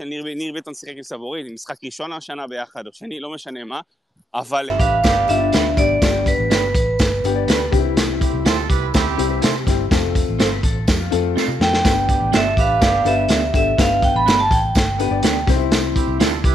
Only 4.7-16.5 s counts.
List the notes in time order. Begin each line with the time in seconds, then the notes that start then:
4.79 A1 D4 G4 B4 F5, kick, closed hi-hat, tambourine
5.03 G1 B3 D4 G4 B4, kick, snare, closed hi-hat, tambourine
5.16 A4
5.28 G1 G3 B3 D4 F4 G4 E5, closed hi-hat, tambourine
5.40 D4
5.52 D2 D4 G4 B4, snare, closed hi-hat, tambourine
5.77 G#1 G3 B3 D4 G4 D5, kick, closed hi-hat, tambourine
6.02 G1 G3 B3 D4 F4, kick, snare, closed hi-hat, tambourine
6.09 G4
6.26 B4, kick, closed hi-hat, tambourine
6.38 A1
6.50 G1 D4 G4 B4, snare, closed hi-hat, tambourine
6.75 A1 B4, kick, closed hi-hat, tambourine
6.99 G1, kick, snare, closed hi-hat, tambourine
7.23 G1 G3 B3 D4 G4, closed hi-hat, tambourine
7.36 D5
7.48 D2 D4 G4 B4, snare, closed hi-hat, tambourine
7.60 A4
7.71 C2 G3 C4 D4 G4, kick, closed hi-hat, tambourine
7.78 E4
7.84 E4
7.97 snare, closed hi-hat, tambourine
8.20 C4 E4 G4, kick, closed hi-hat, tambourine
8.33 C2
8.45 D2 D4 E4 F4 G4 A4 C5, snare, closed hi-hat, tambourine
8.69 C2 E4 G4 B4, kick, closed hi-hat, tambourine
8.94 D2 C4 E4 G4 A4, kick, snare, closed hi-hat, tambourine
9.06 G4
9.17 C2 G3 C4 E4 G4, closed hi-hat, tambourine
9.31 B4
9.42 C3 E4 G4 A4 C5, snare, closed hi-hat, tambourine
9.55 G4
9.66 G1 G3 C4 E4 G4, kick, snare, closed hi-hat, tambourine
9.91 F1 A3 C4 F4 A4, kick, snare, closed hi-hat, tambourine
10.15 kick, closed hi-hat, tambourine
10.29 A1
10.39 G1 C4 F4 A4 C5, snare, closed hi-hat, tambourine
10.52 B4
10.63 A1 A4, kick, closed hi-hat, tambourine
10.87 F2 G4, kick, snare, closed hi-hat, tambourine
11.00 F4
11.10 F2 A3 C4 F4 A4, closed hi-hat, tambourine
11.36 C4 F4 A4, muted fingered electric bass stroke, snare, tambourine
11.48 C3
11.60 F2 A3 C4 F4 A4 G5, snare, tambourine
11.73 snare
11.83 G1 B3 D4 G4 B4, kick, snare, closed hi-hat, tambourine
12.09 B3 D4 G4, kick, closed hi-hat, tambourine
12.21 A1
12.32 G1 B3 D4 F4 G4 A4 E5, snare, closed hi-hat, tambourine
12.57 A1 D4 G4 B4 F5, kick, closed hi-hat, tambourine
12.81 G1 B3 D4 G4 B4, kick, snare, closed hi-hat, tambourine
13.05 G1 B3 D4 G4 A4 B4 E5, closed hi-hat, tambourine
13.17 G4
13.28 D2 B3 D4 G4, snare, closed hi-hat, tambourine
13.53 G#1 B3 D4 G4 A4 E5, kick, closed hi-hat, tambourine
13.77 G1 B3 D4 G4 B4 F5, kick, snare, closed hi-hat, tambourine
14.03 G5, kick, closed hi-hat, tambourine
14.14 A1 B5
14.26 G1 B3 D4 G4, snare, closed hi-hat, tambourine
14.40 A5
14.51 A1 G5, kick, closed hi-hat, tambourine
14.75 G1, kick, snare, closed hi-hat, tambourine
14.99 B3 D4 G4 B4, closed hi-hat, tambourine
15.11 G1 D5
15.22 D2 B3 D4 G4 B4, snare, closed hi-hat, tambourine
15.35 A4
15.47 C2 C4 D#4 G4 C5, kick, snare, closed hi-hat, tambourine
15.55 E4
15.59 E4
15.72 snare, closed hi-hat, tambourine
15.96 C4 E4 G4, kick, closed hi-hat, tambourine
16.07 C2
16.20 D2 C4 D4 E4 F4 G4 A4, snare, closed hi-hat, tambourine
16.44 C2 E4 G4 B4, kick, closed hi-hat, tambourine